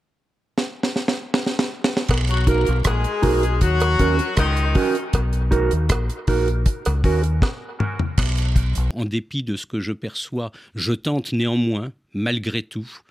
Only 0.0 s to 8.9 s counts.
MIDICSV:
0, 0, Header, 1, 6, 480
1, 0, Start_track
1, 0, Tempo, 760456
1, 1323, Time_signature, 4, 2, 24, 8
1, 5622, End_track
2, 0, Start_track
2, 0, Title_t, "Clean electric guitar"
2, 0, Program_c, 0, 27
2, 1558, Note_on_c, 0, 63, 77
2, 1563, Note_on_c, 0, 66, 78
2, 1567, Note_on_c, 0, 70, 78
2, 1684, Note_off_c, 0, 63, 0
2, 1686, Note_off_c, 0, 66, 0
2, 1688, Note_off_c, 0, 70, 0
2, 2034, Note_on_c, 0, 63, 85
2, 2042, Note_on_c, 0, 66, 92
2, 2044, Note_on_c, 0, 70, 93
2, 2162, Note_off_c, 0, 63, 0
2, 2166, Note_off_c, 0, 66, 0
2, 2167, Note_off_c, 0, 70, 0
2, 2521, Note_on_c, 0, 61, 76
2, 2524, Note_on_c, 0, 66, 76
2, 2529, Note_on_c, 0, 70, 82
2, 2638, Note_off_c, 0, 70, 0
2, 2644, Note_off_c, 0, 66, 0
2, 2645, Note_off_c, 0, 61, 0
2, 2998, Note_on_c, 0, 61, 76
2, 3002, Note_on_c, 0, 66, 86
2, 3006, Note_on_c, 0, 70, 88
2, 3124, Note_off_c, 0, 61, 0
2, 3126, Note_off_c, 0, 66, 0
2, 3127, Note_off_c, 0, 70, 0
2, 3477, Note_on_c, 0, 63, 80
2, 3480, Note_on_c, 0, 66, 84
2, 3486, Note_on_c, 0, 70, 101
2, 3603, Note_off_c, 0, 63, 0
2, 3605, Note_off_c, 0, 66, 0
2, 3607, Note_off_c, 0, 70, 0
2, 3962, Note_on_c, 0, 63, 72
2, 3965, Note_on_c, 0, 66, 74
2, 3968, Note_on_c, 0, 70, 81
2, 4085, Note_off_c, 0, 63, 0
2, 4087, Note_off_c, 0, 66, 0
2, 4089, Note_off_c, 0, 70, 0
2, 4445, Note_on_c, 0, 61, 72
2, 4450, Note_on_c, 0, 66, 80
2, 4453, Note_on_c, 0, 70, 86
2, 4561, Note_off_c, 0, 70, 0
2, 4567, Note_off_c, 0, 61, 0
2, 4568, Note_off_c, 0, 66, 0
2, 4916, Note_on_c, 0, 61, 70
2, 4920, Note_on_c, 0, 66, 76
2, 4924, Note_on_c, 0, 70, 80
2, 5042, Note_off_c, 0, 61, 0
2, 5044, Note_off_c, 0, 66, 0
2, 5046, Note_off_c, 0, 70, 0
2, 5397, Note_on_c, 0, 63, 72
2, 5402, Note_on_c, 0, 66, 78
2, 5408, Note_on_c, 0, 70, 88
2, 5522, Note_off_c, 0, 63, 0
2, 5525, Note_off_c, 0, 66, 0
2, 5528, Note_off_c, 0, 70, 0
2, 5622, End_track
3, 0, Start_track
3, 0, Title_t, "Horn section"
3, 0, Program_c, 1, 61
3, 1446, Note_on_c, 1, 54, 74
3, 1447, Note_on_c, 1, 66, 78
3, 1540, Note_off_c, 1, 54, 0
3, 1540, Note_off_c, 1, 66, 0
3, 1563, Note_on_c, 1, 58, 79
3, 1563, Note_on_c, 1, 70, 84
3, 1755, Note_off_c, 1, 58, 0
3, 1755, Note_off_c, 1, 70, 0
3, 1803, Note_on_c, 1, 56, 93
3, 1804, Note_on_c, 1, 68, 94
3, 2258, Note_off_c, 1, 56, 0
3, 2258, Note_off_c, 1, 68, 0
3, 2284, Note_on_c, 1, 54, 102
3, 2284, Note_on_c, 1, 66, 116
3, 2738, Note_off_c, 1, 54, 0
3, 2738, Note_off_c, 1, 66, 0
3, 2764, Note_on_c, 1, 51, 96
3, 2765, Note_on_c, 1, 63, 104
3, 3104, Note_off_c, 1, 51, 0
3, 3104, Note_off_c, 1, 63, 0
3, 5622, End_track
4, 0, Start_track
4, 0, Title_t, "Fingered electric bass"
4, 0, Program_c, 2, 33
4, 1325, Note_on_c, 2, 35, 97
4, 1669, Note_off_c, 2, 35, 0
4, 1695, Note_on_c, 2, 35, 91
4, 1802, Note_off_c, 2, 35, 0
4, 1805, Note_on_c, 2, 34, 85
4, 1921, Note_off_c, 2, 34, 0
4, 2045, Note_on_c, 2, 35, 86
4, 2273, Note_off_c, 2, 35, 0
4, 2287, Note_on_c, 2, 39, 90
4, 2514, Note_off_c, 2, 39, 0
4, 2525, Note_on_c, 2, 39, 82
4, 2640, Note_off_c, 2, 39, 0
4, 2765, Note_on_c, 2, 37, 94
4, 2992, Note_off_c, 2, 37, 0
4, 3248, Note_on_c, 2, 35, 96
4, 3590, Note_off_c, 2, 35, 0
4, 3616, Note_on_c, 2, 39, 88
4, 3723, Note_off_c, 2, 39, 0
4, 3728, Note_on_c, 2, 34, 87
4, 3842, Note_off_c, 2, 34, 0
4, 3966, Note_on_c, 2, 34, 90
4, 4193, Note_off_c, 2, 34, 0
4, 4336, Note_on_c, 2, 37, 87
4, 4442, Note_off_c, 2, 37, 0
4, 4449, Note_on_c, 2, 39, 82
4, 4674, Note_off_c, 2, 39, 0
4, 5167, Note_on_c, 2, 35, 100
4, 5509, Note_off_c, 2, 35, 0
4, 5537, Note_on_c, 2, 35, 87
4, 5622, Note_off_c, 2, 35, 0
4, 5622, End_track
5, 0, Start_track
5, 0, Title_t, "Muted clean electric guitar strokes"
5, 2645, Note_on_c, 9, 29, 43
5, 2708, Note_off_c, 9, 29, 0
5, 4568, Note_on_c, 9, 29, 45
5, 4632, Note_off_c, 9, 29, 0
5, 5622, End_track
6, 0, Start_track
6, 0, Title_t, "Drums"
6, 364, Note_on_c, 9, 38, 56
6, 427, Note_off_c, 9, 38, 0
6, 526, Note_on_c, 9, 38, 57
6, 589, Note_off_c, 9, 38, 0
6, 605, Note_on_c, 9, 38, 57
6, 668, Note_off_c, 9, 38, 0
6, 683, Note_on_c, 9, 38, 68
6, 746, Note_off_c, 9, 38, 0
6, 845, Note_on_c, 9, 38, 89
6, 908, Note_off_c, 9, 38, 0
6, 925, Note_on_c, 9, 38, 73
6, 988, Note_off_c, 9, 38, 0
6, 1003, Note_on_c, 9, 38, 90
6, 1067, Note_off_c, 9, 38, 0
6, 1163, Note_on_c, 9, 38, 105
6, 1227, Note_off_c, 9, 38, 0
6, 1242, Note_on_c, 9, 38, 86
6, 1305, Note_off_c, 9, 38, 0
6, 1315, Note_on_c, 9, 49, 80
6, 1321, Note_on_c, 9, 36, 107
6, 1330, Note_on_c, 9, 56, 64
6, 1330, Note_on_c, 9, 58, 64
6, 1378, Note_off_c, 9, 49, 0
6, 1384, Note_off_c, 9, 36, 0
6, 1393, Note_off_c, 9, 56, 0
6, 1393, Note_off_c, 9, 58, 0
6, 1440, Note_on_c, 9, 42, 41
6, 1504, Note_off_c, 9, 42, 0
6, 1559, Note_on_c, 9, 42, 58
6, 1560, Note_on_c, 9, 36, 84
6, 1622, Note_off_c, 9, 42, 0
6, 1623, Note_off_c, 9, 36, 0
6, 1682, Note_on_c, 9, 42, 52
6, 1745, Note_off_c, 9, 42, 0
6, 1795, Note_on_c, 9, 42, 98
6, 1798, Note_on_c, 9, 37, 117
6, 1801, Note_on_c, 9, 36, 109
6, 1812, Note_on_c, 9, 56, 76
6, 1858, Note_off_c, 9, 42, 0
6, 1861, Note_off_c, 9, 37, 0
6, 1865, Note_off_c, 9, 36, 0
6, 1875, Note_off_c, 9, 56, 0
6, 1921, Note_on_c, 9, 42, 47
6, 1984, Note_off_c, 9, 42, 0
6, 2037, Note_on_c, 9, 46, 69
6, 2042, Note_on_c, 9, 36, 104
6, 2101, Note_off_c, 9, 46, 0
6, 2105, Note_off_c, 9, 36, 0
6, 2165, Note_on_c, 9, 42, 49
6, 2228, Note_off_c, 9, 42, 0
6, 2278, Note_on_c, 9, 42, 74
6, 2282, Note_on_c, 9, 36, 104
6, 2342, Note_off_c, 9, 42, 0
6, 2345, Note_off_c, 9, 36, 0
6, 2400, Note_on_c, 9, 42, 51
6, 2408, Note_on_c, 9, 56, 72
6, 2463, Note_off_c, 9, 42, 0
6, 2471, Note_off_c, 9, 56, 0
6, 2520, Note_on_c, 9, 42, 74
6, 2522, Note_on_c, 9, 36, 83
6, 2583, Note_off_c, 9, 42, 0
6, 2585, Note_off_c, 9, 36, 0
6, 2644, Note_on_c, 9, 42, 51
6, 2707, Note_off_c, 9, 42, 0
6, 2756, Note_on_c, 9, 42, 86
6, 2759, Note_on_c, 9, 37, 118
6, 2761, Note_on_c, 9, 36, 119
6, 2768, Note_on_c, 9, 56, 69
6, 2819, Note_off_c, 9, 42, 0
6, 2822, Note_off_c, 9, 37, 0
6, 2824, Note_off_c, 9, 36, 0
6, 2831, Note_off_c, 9, 56, 0
6, 2882, Note_on_c, 9, 42, 49
6, 2945, Note_off_c, 9, 42, 0
6, 2997, Note_on_c, 9, 46, 75
6, 3001, Note_on_c, 9, 36, 92
6, 3060, Note_off_c, 9, 46, 0
6, 3064, Note_off_c, 9, 36, 0
6, 3124, Note_on_c, 9, 42, 54
6, 3187, Note_off_c, 9, 42, 0
6, 3239, Note_on_c, 9, 42, 79
6, 3243, Note_on_c, 9, 36, 106
6, 3249, Note_on_c, 9, 56, 63
6, 3302, Note_off_c, 9, 42, 0
6, 3306, Note_off_c, 9, 36, 0
6, 3312, Note_off_c, 9, 56, 0
6, 3362, Note_on_c, 9, 42, 41
6, 3425, Note_off_c, 9, 42, 0
6, 3482, Note_on_c, 9, 36, 83
6, 3484, Note_on_c, 9, 42, 61
6, 3546, Note_off_c, 9, 36, 0
6, 3547, Note_off_c, 9, 42, 0
6, 3604, Note_on_c, 9, 42, 57
6, 3667, Note_off_c, 9, 42, 0
6, 3719, Note_on_c, 9, 42, 101
6, 3722, Note_on_c, 9, 37, 109
6, 3724, Note_on_c, 9, 36, 109
6, 3735, Note_on_c, 9, 56, 78
6, 3782, Note_off_c, 9, 42, 0
6, 3785, Note_off_c, 9, 37, 0
6, 3787, Note_off_c, 9, 36, 0
6, 3798, Note_off_c, 9, 56, 0
6, 3847, Note_on_c, 9, 42, 46
6, 3910, Note_off_c, 9, 42, 0
6, 3959, Note_on_c, 9, 46, 69
6, 3963, Note_on_c, 9, 36, 102
6, 4022, Note_off_c, 9, 46, 0
6, 4026, Note_off_c, 9, 36, 0
6, 4089, Note_on_c, 9, 42, 46
6, 4152, Note_off_c, 9, 42, 0
6, 4202, Note_on_c, 9, 42, 83
6, 4204, Note_on_c, 9, 36, 97
6, 4265, Note_off_c, 9, 42, 0
6, 4267, Note_off_c, 9, 36, 0
6, 4325, Note_on_c, 9, 42, 54
6, 4331, Note_on_c, 9, 56, 66
6, 4388, Note_off_c, 9, 42, 0
6, 4394, Note_off_c, 9, 56, 0
6, 4443, Note_on_c, 9, 46, 51
6, 4444, Note_on_c, 9, 36, 88
6, 4506, Note_off_c, 9, 46, 0
6, 4507, Note_off_c, 9, 36, 0
6, 4567, Note_on_c, 9, 42, 49
6, 4630, Note_off_c, 9, 42, 0
6, 4684, Note_on_c, 9, 36, 121
6, 4684, Note_on_c, 9, 38, 56
6, 4690, Note_on_c, 9, 56, 72
6, 4747, Note_off_c, 9, 36, 0
6, 4747, Note_off_c, 9, 38, 0
6, 4753, Note_off_c, 9, 56, 0
6, 4924, Note_on_c, 9, 45, 85
6, 4987, Note_off_c, 9, 45, 0
6, 5046, Note_on_c, 9, 43, 87
6, 5109, Note_off_c, 9, 43, 0
6, 5160, Note_on_c, 9, 49, 94
6, 5163, Note_on_c, 9, 36, 112
6, 5169, Note_on_c, 9, 56, 68
6, 5169, Note_on_c, 9, 58, 66
6, 5223, Note_off_c, 9, 49, 0
6, 5226, Note_off_c, 9, 36, 0
6, 5232, Note_off_c, 9, 56, 0
6, 5232, Note_off_c, 9, 58, 0
6, 5283, Note_on_c, 9, 42, 41
6, 5346, Note_off_c, 9, 42, 0
6, 5402, Note_on_c, 9, 36, 87
6, 5403, Note_on_c, 9, 42, 58
6, 5465, Note_off_c, 9, 36, 0
6, 5467, Note_off_c, 9, 42, 0
6, 5524, Note_on_c, 9, 42, 58
6, 5587, Note_off_c, 9, 42, 0
6, 5622, End_track
0, 0, End_of_file